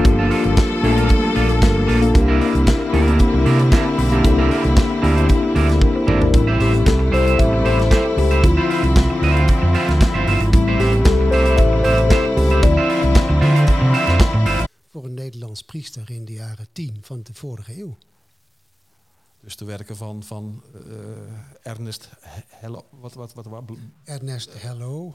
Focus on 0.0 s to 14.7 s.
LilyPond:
<<
  \new Staff \with { instrumentName = "Clean electric guitar" } { \time 4/4 \key a \phrygian \tempo 4 = 114 r16 <bes f' a'>16 <bes f' a'>16 r8. <bes f' a'>16 <bes f' bes'>16 r8 <bes f' a'>16 r8. <bes f' a'>16 r16 | r16 <d' e' bes'>16 <d' e' bes'>16 r8. <d' e' bes'>16 <d' e' bes'>16 r8 <d' e' bes'>16 r16 <d' e' bes'>16 r8 <d' e' bes'>16 | r16 <d' e' bes'>16 <d' e' bes'>16 r8. <d' e' bes'>16 <d' e' c''>16 r8 <d' e' bes'>16 r8. <d' e' bes'>16 r16 | r16 <g' c'' e''>16 <g' c'' e''>16 r8. <g' c'' e''>16 <g' c'' e''>16 r8 <g' c'' e''>16 r16 <g' c'' e''>16 r8 <g' c'' e''>16 |
r16 <f' c'' e''>16 <f' c'' e''>16 r8. <f' c'' e''>16 <f' c'' f''>16 r8 <f' c'' e''>16 r8 <f' c'' e''>16 <f' c'' e''>16 r16 | r16 <g' c'' e''>16 <g' c'' e''>16 r8. <g' c'' e''>16 <g' c'' e''>16 r8 <g' c'' e''>16 r16 <g' c'' e''>16 r8 <g' c'' e''>16 | r16 <f' c'' e''>16 <f' c'' e''>16 r8. <f' c'' e''>16 <f' c'' f''>16 r8 <f' c'' e''>16 <f' c'' e''>16 r8 <f' c'' e''>16 r16 | }
  \new Staff \with { instrumentName = "Tine electric piano" } { \time 4/4 \key a \phrygian << { <bes d' f' g'>4 r8 <a bes d' f' a'>4. r8. <bes d' f' a'>16 | <bes d' e' g'>4 r8 <bes d' e' g'>4. r8. <bes d' e' g'>16 | <bes d' e' a'>4 r8 <bes d' e' g'>4. <d' bes'>16 <e' c''>16 d''16 <d' bes'>16~ | <d' bes'>16 r16 g'8 a'8 c''8 e''8 c''8 a'8 g'8 |
f'8 r2. r8 | r8 g'8 a'8 c''8 e''8 c''8 a'8 g'8 | d''8 r2. r8 | } \\ { r1 | r1 | r1 | <g c' e'>4. r2 r8 |
<f c' e'>4. r2 r8 | <g c' e'>4. r2 r8 | <f c' e'>4. r2 r8 | } >> }
  \new Staff \with { instrumentName = "String section" } { \clef bass \time 4/4 \key a \phrygian << { a'1 | e'1~ | e'1 | e'1~ |
e'1 | e'1~ | e'1 | } \\ { <f g bes>1 | <d c'>1~ | <d c'>1 | <c g a>1 |
<d f c'>1 | <c g a>1 | <d f c'>1 | } >> }
  \new Staff \with { instrumentName = "Fingered electric bass" } { \clef bass \time 4/4 \key a \phrygian g,,8 r16 g,,16 r8 bes,,8 r8 bes,,8 g,,8 bes,,8 | c,8 r16 c,16 r8 d,8 r16 c,16 c8 r8 b,,8 | c,8 r16 c,16 r8 d,8 r8 d,8 r8 aes,,8 | a,,8 a,,8 c,8 c,8 a,,8 a,,8 r8 cis,8 |
d,16 r8 c,8 r16 d,8 r16 f,16 r16 d,16 r16 g,,16 g,,16 aes,,16 | a,,8 a,,8 c,8 c,8 a,,8 a,,8 r8 cis,8 | d,16 r8 c,16 r16 d,16 d8 r16 c16 r16 f,16 r16 a,16 g,,16 aes,,16 | }
  \new DrumStaff \with { instrumentName = "Drums" } \drummode { \time 4/4 <hh bd>8 hho16 hh16 <hh bd sn>8 hho16 hh16 <hh bd>8 hho16 hh16 <hh bd sn>8 hho16 hh16 | <hh bd>8 hho16 hh16 <hh bd sn>8 hho16 hh16 <hh bd>8 hho16 hh16 <hh bd sn>8 hho16 hh16 | <hh bd>8 hho16 hh16 <hh bd sn>8 hho16 hh16 <hh bd>8 hho16 <hh sn>16 <bd tommh>8 toml16 tomfh16 | <hh bd>8 hho16 hh16 <hh bd sn>8 hho16 hh16 <hh bd>8 hho16 <hh sn>16 <hh bd sn>8 hho16 hh16 |
<hh bd>8 hho16 hh16 <hh bd sn>8 hho16 hh16 <hh bd>8 hho16 <hh sn>16 <hh bd sn>8 hho16 hh16 | <hh bd>8 hho16 hh16 <hh bd sn>8 hho16 hh16 <hh bd>8 hho16 hh16 <hh bd sn>8 hho16 hh16 | <hh bd>8 hho16 hh16 <hh bd sn>8 hho16 hh16 <hh bd>8 hho16 <hh sn>16 <hh bd sn>8 hho16 hh16 | }
>>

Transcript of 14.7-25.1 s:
voor een Nederlands priester in de jaren 10 van de vorige eeuw. Dus de werken van, van Ernest Hello, wat, wat, wat, wat, Ernest Hello.